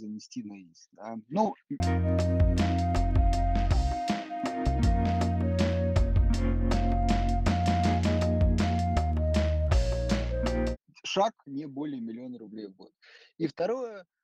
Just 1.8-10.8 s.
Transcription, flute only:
Already playing: F5
2.03 D#5
2.58 F5
3.17 F5
3.73 G5
3.77 F5
4.30 F5
4.84 F5
5.42 C#5
6.71 F5
7.48 F5
8.04 D#5
8.61 F5
9.17 D#5
9.71 C#5
10.30 C5

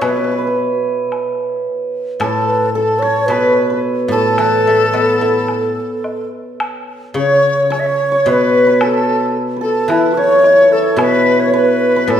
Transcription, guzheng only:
0.01 B2
2.20 A2
3.28 B2
4.08 A2
4.38 E3
4.67 A3
4.93 B3
5.21 E4
7.14 C#3
8.26 B2
9.88 E3
10.96 B2
12.07 A2

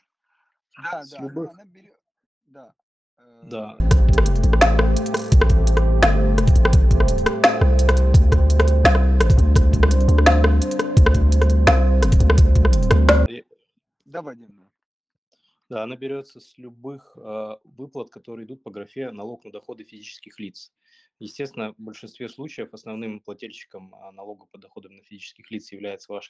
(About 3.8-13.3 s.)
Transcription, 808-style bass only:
Already playing: A1
4.44 A1
5.32 A1
6.02 G1
6.55 A1
7.61 C2
8.14 D2
8.84 C2
9.38 D2
9.87 C#2
10.08 D2
10.97 D2
11.67 C2
12.20 D2
12.91 D2

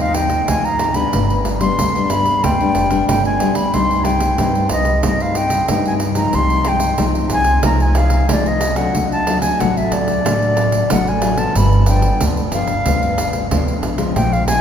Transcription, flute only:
0.00 F5
0.14 G5
0.48 G#5
0.65 A#5
0.95 B5
1.61 C6
2.10 B5
2.44 G5
3.09 G5
3.26 G#5
3.55 B5
3.74 C6
4.04 G5
4.72 D#5
5.06 D#5
5.22 F5
5.37 G5
5.71 G5
5.87 G#5
6.17 A#5
6.35 C6
6.68 G5
7.33 G#5
7.65 A#5
7.82 G#5
7.97 F5
8.31 D5
8.47 D#5
8.76 F#5
9.12 A5
9.41 G#5
9.60 F#5
9.77 E5
9.93 D5
10.92 F#5
11.09 G#5
11.38 A5
11.57 B5
11.89 G5
12.53 F5
14.15 G5
14.33 F5
14.47 G#5

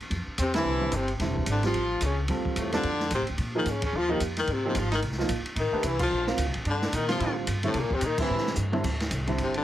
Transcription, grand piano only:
0.54 D3 G3 C4 E4
0.81 D3 G3 C4 E4
1.19 D3 G3 C4 E4
1.63 G3 C4 F4 G4
2.29 G3 C4 F4 A4
2.73 G3 C4 F4 A4
3.55 F3 A#3 D#4 G#4
4.09 F3 A#3 D#4 G4
4.65 F3 A#3 D#4 G4
5.18 F3 A#3 D#4 F4
5.73 A3 D4 G4 B4
6.27 C4 F4 A#4 F5
7.08 D3 G3 C4 F4
7.63 D3 G3 C4 E4
8.18 D3 G3 C4 E4
8.72 D3 G3 C4 E4
9.27 D3 G3 C4 E4

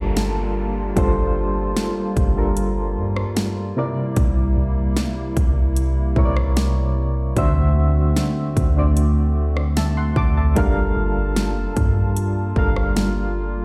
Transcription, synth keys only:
Already playing: G3 D4 F4 A4 A#4
0.96 G3 D4 F4 A4 C5
2.36 G3 D4 F4 A4 A#4
3.76 C3 C4 E4 A#4 D5
6.16 C3 C4 E4 A#4 C#5
6.25 D5
7.36 D3 D4 F#4 C5 E5
8.76 D3 D4 F#4 C5 D5
9.77 E5 A5
9.97 F#5 C6
10.17 A5 D6
10.37 E5 A5
10.55 G3 D4 A4 A#4 F5
12.56 G3 D4 A4 A#4 F5

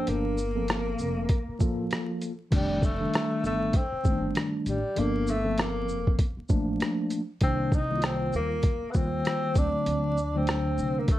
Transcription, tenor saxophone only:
0.08 A#3
2.56 G3
2.85 A3
3.46 A3
3.76 C4
4.69 G3
4.99 A#3
5.30 A3
5.61 A#3
7.43 C4
7.74 D#4
8.05 C4
8.36 A#3
8.91 B3
8.96 C4
9.58 D4
10.37 C4
10.98 A#3
11.12 A3

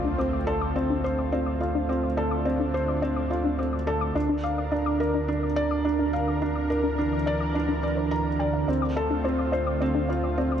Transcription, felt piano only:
Already playing: C4 F4
0.18 C4
0.47 A4
0.76 C4
1.04 C5
1.32 C4
1.60 F4
1.89 C4
2.17 A4
2.45 C4
2.74 C5
3.02 C4
3.30 F4
3.59 C4
3.87 A4
4.15 D4
4.44 F5
4.71 D4
5.00 A#4
5.28 D4
5.56 D5
5.85 D4
6.13 F5
6.42 D4
6.70 A#4
6.99 D4
7.27 D5
7.55 D4
7.83 D5
8.11 A#5
8.40 D5
8.69 C4
8.97 A4
9.25 C4
9.53 C5
9.82 C4
10.10 F4
10.38 C4

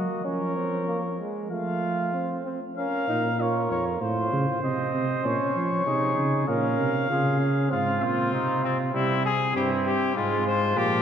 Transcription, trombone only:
Already playing: A#3
0.25 C#4
0.56 C4
0.88 A#3
1.19 G#3
1.51 A3
2.14 C4
2.46 C4
2.77 C#4
3.08 D#4
3.39 F4
4.01 F4
4.63 C4
5.25 C#4
5.87 D#4
6.48 C#4
7.10 F4
7.41 C#4
7.71 C4
8.94 G3
9.56 C4
10.16 G#3
10.77 F3

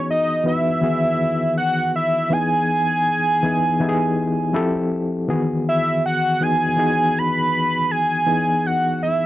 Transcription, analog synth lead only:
0.11 D#5
0.48 E5
1.58 F#5
1.96 E5
2.33 G#5
5.69 E5
6.06 F#5
6.43 G#5
7.18 B5
7.91 G#5
8.66 F#5
9.03 E5

